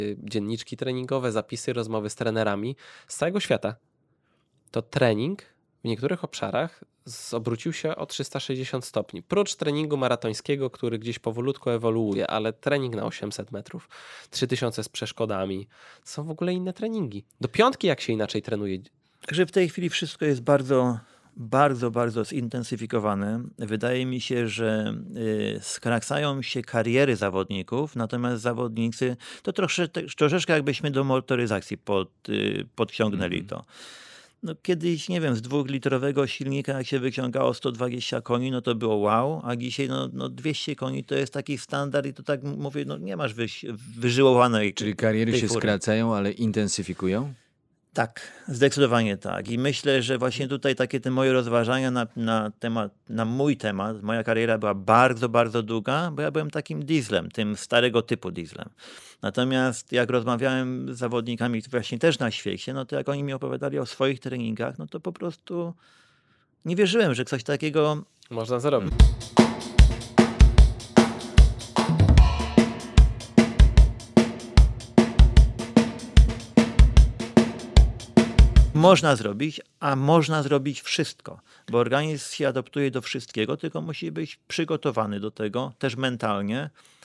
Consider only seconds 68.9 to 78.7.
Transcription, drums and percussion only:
68.99 kick, closed hi-hat, tambourine
69.20 closed hi-hat, tambourine
69.38 snare, clap, closed hi-hat, tambourine
69.60 closed hi-hat, tambourine
69.78 kick, closed hi-hat, tambourine
69.90 snare
70.00 closed hi-hat, tambourine
70.18 snare, clap, closed hi-hat, tambourine
70.39 kick, closed hi-hat, tambourine
70.58 kick, closed hi-hat, tambourine
70.80 closed hi-hat, tambourine
70.97 snare, clap, closed hi-hat, tambourine
71.19 closed hi-hat, tambourine
71.37 kick, closed hi-hat, tambourine
71.59 closed hi-hat, tambourine
71.77 snare, clap, tambourine
71.89 high tom
71.98 mid tom, tambourine
72.09 floor tom
72.18 kick, crash
72.39 snare, closed hi-hat
72.58 snare, closed hi-hat
72.80 closed hi-hat
72.97 kick, closed hi-hat
73.20 closed hi-hat
73.38 snare, closed hi-hat
73.59 kick, closed hi-hat
73.77 kick, closed hi-hat
74.00 closed hi-hat
74.17 snare, closed hi-hat
74.40 closed hi-hat
74.57 kick, closed hi-hat
74.80 closed hi-hat
74.98 snare, closed hi-hat
75.19 kick, closed hi-hat
75.37 kick, closed hi-hat
75.59 snare, closed hi-hat
75.77 snare, closed hi-hat
75.99 closed hi-hat
76.17 kick, closed hi-hat
76.28 snare
76.40 closed hi-hat
76.57 snare, closed hi-hat
76.79 kick, closed hi-hat
76.97 kick, closed hi-hat
77.20 snare, closed hi-hat
77.37 snare, closed hi-hat
77.59 closed hi-hat
77.76 kick, closed hi-hat
78.00 closed hi-hat
78.17 snare, closed hi-hat
78.38 kick, closed hi-hat
78.56 kick, closed hi-hat

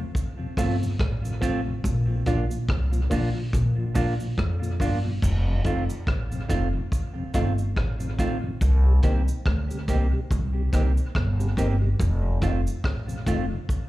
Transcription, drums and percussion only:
0.15 kick, cabasa
0.57 kick, cross-stick, open hi-hat, cabasa
0.83 cabasa
0.99 kick, cross-stick, hi-hat pedal
1.25 cabasa
1.42 kick, closed hi-hat, cabasa
1.84 kick, cabasa
2.26 kick, closed hi-hat, cabasa
2.51 cabasa
2.69 kick, cross-stick
2.93 cabasa
3.11 kick, open hi-hat, cabasa
3.53 kick, hi-hat pedal, cabasa
3.95 kick, open hi-hat, cabasa
4.20 cabasa
4.38 kick, cross-stick, hi-hat pedal
4.63 cabasa
4.80 kick, open hi-hat, cabasa
5.22 kick, crash, cabasa
5.65 kick, closed hi-hat, cabasa
5.90 cabasa
6.07 kick, cross-stick
6.32 cabasa
6.50 kick, closed hi-hat, cabasa
6.92 kick, cabasa
7.34 kick, closed hi-hat, cabasa
7.58 cabasa
7.76 kick, cross-stick
8.00 cabasa
8.19 kick, closed hi-hat, cabasa
8.61 kick, cabasa
9.03 kick, closed hi-hat, cabasa
9.28 cabasa
9.46 kick, cross-stick
9.71 cabasa
9.88 kick, closed hi-hat, cabasa
10.31 kick, cabasa
10.73 kick, cross-stick, closed hi-hat, cabasa
10.97 cabasa
11.15 kick, cross-stick
11.40 cabasa
11.57 kick, closed hi-hat, cabasa
12.00 kick, cabasa
12.42 kick, closed hi-hat, cabasa
12.67 cabasa
12.84 kick, cross-stick
13.09 cabasa
13.26 kick, closed hi-hat, cabasa
13.69 kick, cabasa

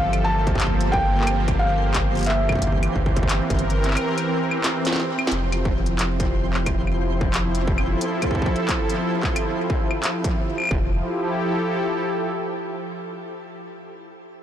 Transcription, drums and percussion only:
0.13 closed hi-hat, claves
0.47 kick, closed hi-hat
0.55 kick
0.60 clap, closed hi-hat
0.67 kick
0.81 closed hi-hat
0.93 kick
1.21 clap
1.27 closed hi-hat, claves
1.48 kick, closed hi-hat, claves
1.94 kick, clap, closed hi-hat
2.15 closed hi-hat
2.17 closed hi-hat
2.19 closed hi-hat
2.21 closed hi-hat
2.23 closed hi-hat
2.25 closed hi-hat
2.26 clap, closed hi-hat
2.49 kick, claves
2.52 kick
2.56 kick
2.59 kick, closed hi-hat
2.62 kick
2.67 kick
2.72 kick
2.78 kick
2.83 closed hi-hat, claves
2.96 kick
3.06 kick
3.17 kick, closed hi-hat
3.23 kick
3.29 clap, closed hi-hat
3.50 kick, closed hi-hat
3.59 closed hi-hat
3.70 closed hi-hat
3.84 clap, closed hi-hat
3.87 clap
3.90 clap
3.94 clap, closed hi-hat, claves
4.18 closed hi-hat, claves
4.51 claves
4.64 snare, clap, closed hi-hat
4.85 snare, closed hi-hat
4.93 snare
4.96 snare
5.00 snare
5.19 claves
5.27 snare
5.32 closed hi-hat
5.52 closed hi-hat, claves
5.65 kick
5.86 closed hi-hat
5.99 clap, closed hi-hat
6.20 kick, closed hi-hat
6.54 clap
6.66 kick, closed hi-hat, claves
6.87 claves
7.21 kick
7.34 clap, closed hi-hat
7.55 closed hi-hat
7.68 kick
7.78 claves
8.01 closed hi-hat
8.22 kick, closed hi-hat, claves
8.24 kick
8.31 kick
8.35 kick
8.42 kick
8.46 kick
8.56 closed hi-hat
8.69 kick, clap, closed hi-hat
8.90 closed hi-hat
9.23 kick, clap
9.36 closed hi-hat, claves
9.70 kick
9.91 claves
10.03 clap, closed hi-hat
10.24 kick, closed hi-hat
10.58 claves
10.60 claves
10.62 claves
10.64 claves
10.65 claves
10.67 claves
10.69 kick, claves

